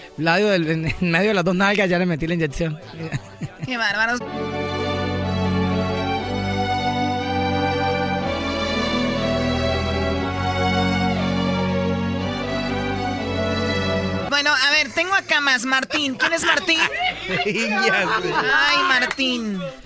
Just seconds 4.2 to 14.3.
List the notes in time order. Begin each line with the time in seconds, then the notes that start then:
4.27 F#1 F#2 A3 D4 F#4 A4 D5
4.77 B3
5.24 A3 C#4 F#4 A4 E5
5.46 D5
5.71 E5
5.96 G5
6.21 G1 G2 G3 B3 D4 B4 F#5
6.72 B3
7.21 F#1 F#2 D4 B4 G5
8.23 E1 E2 A3 C#4 E4 C#5 D5
8.73 B3
9.20 G3 B3 G4 E5
9.71 C#4
10.19 F#1 F#2 F#3 C#4 A#4 F#5
10.69 A#3
11.19 A#3 C#4 A#4 D5
11.70 C#5
12.20 G1 G2 B3 G4 D5
12.43 E5
12.68 G5
12.94 F#5
13.19 F#1 F#2 A3 D4 B4 E5
13.71 G3
14.23 E1 E2 E3 C#4 C#5 F#5